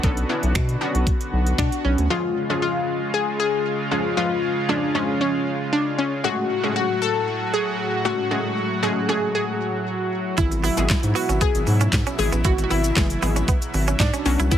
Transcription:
Already playing: analog synth pad D3 B3 F#4, synth pluck F#5
0.03 analog synth bass B1, synth pluck B3 C#4 D4 A4, kick, closed hi-hat, swell
0.17 closed hi-hat
0.29 synth pluck B3 C#4 D4 E4
0.43 analog synth bass B1, closed hi-hat
0.55 analog synth bass B2, finger snap, kick, closed hi-hat
0.69 closed hi-hat
0.81 synth pluck B3 C#4 D4 F#4
0.95 analog synth bass B1, closed hi-hat
1.07 kick, closed hi-hat
1.21 closed hi-hat
1.33 analog synth bass B1
1.47 closed hi-hat
1.58 analog synth bass B2, synth pluck D4, finger snap, kick, closed hi-hat
1.72 closed hi-hat
1.84 analog synth bass B1, synth pluck C#4
1.98 analog synth bass D2, closed hi-hat
2.10 analog synth pad C#3 G#3 F4, synth pluck F3 G#3 C#4 F4 G#4
2.50 synth pluck F3 G#3 C#4 F4 G#4
2.62 synth pluck F4
3.14 synth pluck G#4
3.40 synth pluck G#4
3.91 synth pluck F3 G#3 C#4 F4 G#4
4.17 synth pluck F3 G#3 C#4 F4 B4
4.69 synth pluck F3 G#3 C#4 D4 F4 G#4
4.95 synth pluck F3 G#3 C#4 F4 G#4
5.21 synth pluck C#4
5.73 synth pluck D4
5.99 synth pluck C#4
6.24 analog synth pad A2 F#3 F#4, synth pluck G#3 A3 C#4 F#4 G#4
6.63 synth pluck G#3 A3 C#4 F#4 G#4
6.76 synth pluck F#4
7.02 synth pluck A4
7.54 synth pluck G#4
8.05 synth pluck G#3 A3 C#4 F#4 A4
8.31 synth pluck G#3 A3 C#4 F#4 G#4
8.83 synth pluck G#3 A3 C#4 F#4 G#4
9.09 synth pluck G#3 A3 C#4 F#4 G#4
9.35 synth pluck G#4
10.38 analog synth bass G#1, analog synth pad B2 E4, synth pluck E3 G#3 B3 E4 G#4, clean electric guitar E4, kick, closed hi-hat, shaker
10.51 muted clean electric guitar stroke, closed hi-hat, shaker
10.64 clean electric guitar B3, synth pluck E4, open hi-hat, shaker
10.77 analog synth bass G#1, synth pluck E3 G#3 B3 E4 G#4, closed hi-hat, shaker
10.89 analog synth bass G#2, muted clean electric guitar stroke, kick, snare, clap, closed hi-hat, shaker
11.03 analog synth bass G#2, closed hi-hat, shaker
11.15 clean electric guitar B3, synth pluck F#4, open hi-hat, shaker
11.29 analog synth bass G#1, clean electric guitar C#4, closed hi-hat, shaker
11.41 clean electric guitar B3, synth pluck G#4, kick, closed hi-hat, shaker
11.55 analog synth bass G#1, closed hi-hat, shaker
11.67 analog synth bass G#2, muted clean electric guitar stroke, open hi-hat, shaker
11.81 clean electric guitar C#4, closed hi-hat, shaker
11.93 analog synth bass G#2, kick, snare, clap, closed hi-hat, shaker
12.07 clean electric guitar C#4, closed hi-hat, shaker
12.19 analog synth bass G#1, synth pluck E3 G#3 B3 E4 G#4, muted clean electric guitar stroke, open hi-hat, shaker
12.32 analog synth bass A1, clean electric guitar B3, closed hi-hat, shaker
12.44 analog synth bass G#1, synth pluck E3 G#3 B3 E4 F#4, clean electric guitar E4, kick, closed hi-hat, shaker
12.58 muted clean electric guitar stroke, closed hi-hat, shaker
12.64 synth pluck F#4
12.70 analog synth bass G#1, clean electric guitar B3, synth pluck E4, open hi-hat, shaker
12.84 closed hi-hat, shaker
12.96 analog synth bass F#1, synth pluck E3 G#3 B3 E4 G#4, muted clean electric guitar stroke, kick, snare, clap, closed hi-hat, shaker
13.10 closed hi-hat, shaker
13.22 analog synth bass G#1, synth pluck E3 G#3 B3 E4 G#4, clean electric guitar B3, open hi-hat, shaker
13.36 clean electric guitar C#4, closed hi-hat, shaker
13.48 clean electric guitar B3, kick, closed hi-hat, shaker
13.62 closed hi-hat, shaker
13.74 analog synth bass G#1, muted clean electric guitar stroke, open hi-hat, shaker
13.88 clean electric guitar C#4, closed hi-hat, shaker
14.00 analog synth bass G#2, synth pluck D4, kick, snare, clap, closed hi-hat, shaker
14.14 clean electric guitar C#4, closed hi-hat, shaker
14.25 analog synth bass B1, analog synth pad D3 B3 F#4, synth pluck F#3 B3 C#4 D4 F#4, muted clean electric guitar stroke, open hi-hat, shaker
14.39 analog synth bass C2, clean electric guitar E4, closed hi-hat, shaker
14.51 analog synth bass B1, clean electric guitar B3, synth pluck E4, kick, closed hi-hat, shaker

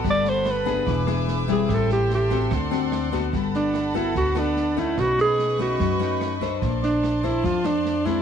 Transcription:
Already playing: nylon-string guitar B3 F#4 A4, string section A4 F#5
0.04 upright bass G1, nylon-string guitar G3, string section A5 B5, kick, snare
0.10 alto saxophone D5
0.25 snare
0.29 alto saxophone C5
0.45 cross-stick, snare
0.51 alto saxophone B4
0.65 nylon-string guitar B3 D4 G#4, kick, snare
0.86 upright bass E1, nylon-string guitar E3, string section B4 E5 G#5 D6, kick, snare
1.07 nylon-string guitar B3 D4 G#4, cross-stick, snare
1.28 snare
1.48 nylon-string guitar G3 C4 E4, alto saxophone G#4, kick, snare
1.68 upright bass A1, nylon-string guitar A2, string section A4 G5 C6, kick, cross-stick, snare
1.74 alto saxophone A4
1.90 alto saxophone G4, snare
2.10 snare
2.15 alto saxophone G4
2.30 nylon-string guitar C4 F#4 A4, kick, snare
2.51 upright bass D2, nylon-string guitar D3, string section D5 F#5, kick, cross-stick, snare
2.71 nylon-string guitar C4 F#4 A4, snare
2.92 cross-stick, snare
3.12 nylon-string guitar B3 F#4 A4, kick, snare
3.33 upright bass G1, nylon-string guitar G3, string section A4 F#5 A5 B5, kick, snare
3.54 alto saxophone D4, snare
3.74 cross-stick, snare
3.94 nylon-string guitar B3 F#4 A4, alto saxophone E4, kick, snare
4.15 upright bass D2, nylon-string guitar D3, alto saxophone F#4, kick, snare
4.35 nylon-string guitar B3 F#4 A4, alto saxophone D4, cross-stick, snare
4.57 snare
4.77 nylon-string guitar A3 C#4 D#4, alto saxophone E4, kick, snare
4.97 upright bass B1, nylon-string guitar B2, alto saxophone F#4, string section B4 D#5 B5 C#6, kick, cross-stick, snare
5.18 alto saxophone G#4, snare
5.39 snare
5.59 nylon-string guitar A3 C#4 D#4, alto saxophone F#4, kick, snare
5.79 upright bass F#2, nylon-string guitar F#3, kick, cross-stick, snare
5.99 nylon-string guitar A3 C#4 D#4, snare
6.21 cross-stick, snare
6.41 nylon-string guitar D4 A4 C5, kick, snare
6.62 upright bass A#1, nylon-string guitar A#3, string section D5 A5 C6, kick, snare
6.83 alto saxophone D4, snare
7.03 cross-stick, snare
7.23 nylon-string guitar D4 A4 C5, alto saxophone E4, kick, snare
7.43 upright bass F2, nylon-string guitar F3, alto saxophone F4, kick, snare
7.64 nylon-string guitar D4 A4 C5, alto saxophone D4, cross-stick, snare
7.85 snare
8.05 nylon-string guitar G#3 C4 D4, alto saxophone E4, kick, snare

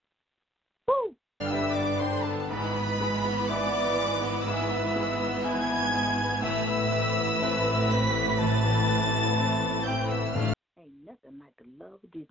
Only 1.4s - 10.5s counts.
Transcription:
Already playing: double bass section G1, harp G2 D3 D4 B4 D5 G5 D6, grand piano G2 D3 D4 G4 B4, cello section G2, viola section D3 D4, french horn section G3 D4, violin section B3 G4 F6, flute F5
1.50 violin section G3 E6, grand piano D4 G4 B4, flute E5, harp G5
1.74 violin section B3 D6, flute D5, harp B5
2.00 grand piano D4, violin section D4 C6, flute C5, harp G5
2.23 flute A4, harp B4, violin section A5
2.28 violin section B3
2.49 double bass section G#1, grand piano G#2, harp G#2, cello section G#2, viola section E3 B3, french horn section B3 E4, flute B4, violin section B4 B5
2.53 violin section G#3
2.76 harp G#3, violin section B3
3.00 grand piano G#3, violin section G#3, harp B4
3.25 violin section B3, harp E4
3.47 violin section G#3 D6, grand piano B3 E4 B4, flute D5, harp E5
3.73 violin section B3, harp B5
3.98 violin section G#3, grand piano B3, harp E5
4.21 violin section B3, harp B4
4.44 harp G#2, grand piano G#2, violin section G#3 E6, flute E5
4.70 violin section B3
4.95 violin section G#3, grand piano G#3, harp B4
5.19 violin section B3, harp E4
5.44 violin section G#3 G#6, grand piano B3 E4 B4, harp E5, flute G#5
5.69 violin section B3, harp B5
5.93 violin section G#3, grand piano B3, harp E5
6.18 violin section B3, harp B4
6.42 double bass section A1, grand piano A2, cello section A2, harp A2, viola section E3 A3, violin section A3 B4 E6, french horn section E4 B4, flute E5
6.67 violin section B3, harp C4
6.91 grand piano E3, violin section C4, harp B4
7.16 violin section B3
7.41 violin section A3, grand piano C4 E4 B4, harp E5
7.67 violin section B3, harp B5
7.90 violin section C4 B6, grand piano C4, harp E5, flute B5
8.14 violin section B3, harp B4
8.39 grand piano A2, harp E3, violin section A3 A6, flute A5
8.64 violin section B3, harp C4
8.87 grand piano E3, violin section C4, harp B4
9.11 violin section B3
9.36 violin section A3, grand piano C4 E4 B4, harp E5
9.60 violin section B3, harp B5
9.85 violin section C4 G6, grand piano C4, harp E5, flute G5
10.09 violin section B3 E6, harp B4, flute E5
10.34 double bass section A1, grand piano A2, cello section A2, harp A2, timpani A2, viola section D3 A3, violin section A3 D5 F6, french horn section A3 D4, flute F5

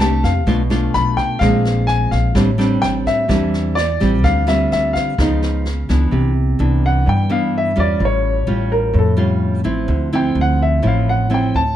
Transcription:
Already playing: upright bass C2, nylon-string guitar C3
0.00 nylon-string guitar A3 D4 G4, grand piano A5, cross-stick
0.23 upright bass F2, grand piano F5, kick, snare
0.47 upright bass B1, nylon-string guitar B2 A3 D4 F4, kick, snare
0.70 nylon-string guitar A3 D4 F4, cross-stick, snare
0.94 upright bass B1, grand piano B5, snare
1.17 grand piano G5, kick, snare
1.39 upright bass A#1, nylon-string guitar A#2 G#3 C4 D4, grand piano F5, kick, cross-stick, snare
1.65 snare
1.87 grand piano G#5, snare
2.11 upright bass A#1, grand piano F5, kick, snare
2.35 upright bass A1, nylon-string guitar A2 G3 C4 D4, kick, cross-stick, snare
2.58 nylon-string guitar G3 C4 D4, snare
2.82 upright bass A1, grand piano G5, snare
3.06 grand piano E5, kick, snare
3.28 upright bass E2, nylon-string guitar E3 G3 C4 D4, kick, cross-stick, snare
3.54 snare
3.75 grand piano D5, cross-stick, snare
4.00 upright bass A1, nylon-string guitar G3 C4 F4, kick, snare
4.24 upright bass D2, nylon-string guitar D3, grand piano F5, kick, snare
4.47 nylon-string guitar G3 C4 F4, grand piano E5, cross-stick, snare
4.72 upright bass D2, grand piano E5, snare
4.93 grand piano F5, kick, snare
5.18 upright bass C#2, nylon-string guitar C#3 F3 B3 D#4, kick, cross-stick, snare
5.42 snare
5.65 snare
5.89 upright bass C#2, nylon-string guitar E3 B3 D4, kick, snare
6.11 upright bass C2, nylon-string guitar C3
6.59 upright bass C2, nylon-string guitar E3 B3 D4
6.86 grand piano F#5
7.06 nylon-string guitar G2, upright bass G2, grand piano G5
7.29 nylon-string guitar E3 B3 D4, grand piano F5
7.58 grand piano E5
7.76 upright bass E2, nylon-string guitar G3 C#4 F4
7.80 grand piano D5
7.99 upright bass A1, nylon-string guitar A2
8.05 grand piano C#5
8.47 upright bass A1, nylon-string guitar G3 C#4 F4
8.72 grand piano A#4
8.94 upright bass F2, nylon-string guitar A2
8.99 grand piano A4
9.17 nylon-string guitar G3 C#4 F4
9.64 upright bass A1, nylon-string guitar F3 C4 E4
9.88 upright bass D2, nylon-string guitar D3
10.13 nylon-string guitar F3 C4 E4, grand piano G5
10.35 upright bass D2
10.41 grand piano F#5
10.62 grand piano E5
10.82 upright bass A1, nylon-string guitar A2 F3 C4 E4
10.87 grand piano F5
11.09 grand piano F#5
11.30 nylon-string guitar F3 C4 E4
11.34 grand piano G5
11.54 upright bass D2, grand piano A5

